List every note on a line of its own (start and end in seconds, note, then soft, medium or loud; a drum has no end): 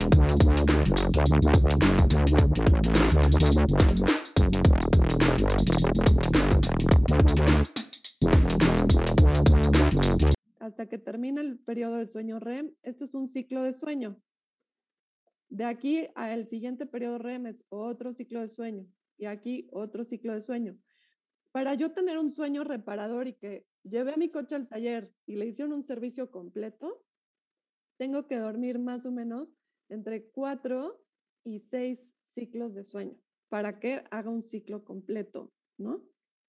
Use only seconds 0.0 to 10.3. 0.00 0.11 E1 medium
0.00 closed hi-hat medium
0.00 tambourine soft
0.12 0.39 D2 loud
0.12 kick loud
0.12 tambourine soft
0.29 closed hi-hat medium
0.29 tambourine soft
0.31 tambourine soft
0.36 0.83 D2 loud
0.36 kick loud
0.36 tambourine soft
0.41 tambourine medium
0.50 tambourine soft
0.57 closed hi-hat medium
0.57 tambourine soft
0.69 snare loud
0.85 1.11 F#1 loud
0.85 closed hi-hat medium
0.85 tambourine soft
0.97 tambourine medium
1.14 1.39 D2 loud
1.14 closed hi-hat medium
1.14 tambourine soft
1.25 tambourine soft
1.42 1.80 D2 medium
1.42 tambourine soft
1.54 kick loud
1.54 tambourine medium
1.70 closed hi-hat medium
1.70 tambourine soft
1.82 2.08 F#1 loud
1.82 snare loud
1.82 tambourine soft
1.99 kick medium
1.99 tambourine soft
2.10 2.53 D2 loud
2.10 snare soft
2.10 tambourine medium
2.27 closed hi-hat medium
2.27 tambourine soft
2.38 kick loud
2.38 tambourine soft
2.55 3.09 A1 medium
2.55 closed hi-hat medium
2.55 tambourine soft
2.67 kick loud
2.67 tambourine medium
2.84 snare soft
2.84 closed hi-hat medium
2.84 tambourine soft
2.86 snare soft
2.91 snare soft
2.95 snare loud
2.95 snare soft
2.95 tambourine soft
2.98 snare medium
3.01 snare medium
3.01 snare soft
3.03 snare medium
3.03 snare soft
3.09 3.37 D2 loud
3.09 snare soft
3.09 tambourine soft
3.23 snare soft
3.23 tambourine soft
3.32 tambourine soft
3.39 3.65 D2 loud
3.39 closed hi-hat medium
3.39 tambourine medium
3.46 tambourine medium
3.52 tambourine soft
3.68 4.06 F#1 loud
3.68 tambourine soft
3.80 kick loud
3.80 snare medium
3.80 tambourine medium
3.89 closed hi-hat medium
3.97 tambourine soft
4.08 snare loud
4.08 tambourine soft
4.25 tambourine soft
4.36 4.63 F#1 loud
4.36 kick medium
4.36 tambourine medium
4.53 closed hi-hat medium
4.53 tambourine soft
4.65 4.91 E1 loud
4.65 kick loud
4.65 tambourine soft
4.82 tambourine soft
4.93 5.36 E1 loud
4.93 kick loud
4.93 tambourine medium
5.10 closed hi-hat medium
5.10 tambourine soft
5.21 snare loud
5.21 tambourine soft
5.37 5.63 G1 loud
5.37 closed hi-hat medium
5.37 tambourine soft
5.50 tambourine soft
5.58 tambourine soft
5.66 5.92 E1 medium
5.66 closed hi-hat medium
5.66 tambourine medium
5.72 tambourine medium
5.78 tambourine soft
5.94 6.33 E1 loud
5.94 tambourine soft
6.06 kick loud
6.06 tambourine medium
6.23 closed hi-hat medium
6.23 tambourine soft
6.34 6.61 G1 loud
6.34 snare loud
6.34 tambourine soft
6.51 kick medium
6.51 tambourine soft
6.63 7.05 E1 loud
6.63 snare soft
6.63 tambourine medium
6.80 closed hi-hat medium
6.80 tambourine soft
6.91 kick loud
6.91 tambourine soft
7.08 7.62 D2 loud
7.08 closed hi-hat medium
7.08 tambourine soft
7.20 kick loud
7.28 tambourine medium
7.37 snare soft
7.37 closed hi-hat medium
7.37 tambourine soft
7.48 snare loud
7.48 tambourine soft
7.65 tambourine soft
7.76 snare soft
7.76 tambourine medium
7.93 tambourine soft
8.04 tambourine soft
8.21 8.59 E1 loud
8.21 tambourine soft
8.33 kick loud
8.33 snare medium
8.50 closed hi-hat medium
8.50 tambourine soft
8.61 9.16 E1 loud
8.61 snare loud
8.61 tambourine soft
8.78 tambourine soft
8.89 kick medium
8.89 tambourine medium
9.07 closed hi-hat medium
9.07 tambourine soft
9.18 9.44 D2 loud
9.18 kick loud
9.18 tambourine soft
9.35 closed hi-hat medium
9.35 tambourine soft
9.46 9.88 D2 loud
9.46 kick loud
9.46 tambourine medium
9.63 tambourine soft
9.75 snare loud
9.75 tambourine soft
9.91 10.17 F#1 loud
9.91 closed hi-hat medium
9.91 tambourine soft
9.97 tambourine soft
10.03 tambourine medium
10.11 tambourine soft
10.19 10.35 D2 loud
10.19 closed hi-hat soft
10.19 tambourine soft
10.22 closed hi-hat soft
10.27 closed hi-hat soft
10.27 tambourine soft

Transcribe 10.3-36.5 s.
hasta que termina el periodo de sueño REM, esto es un ciclo de sueño. De aquí al siguiente periodo REM es otro ciclo de sueño y aquí otro ciclo de sueño. Para yo tener un sueño reparador y que llevé a mi coche al taller y le hicieron un servicio completo, tengo que dormir más o menos entre cuatro y seis ciclos de sueño para que haga un ciclo completo, ¿no?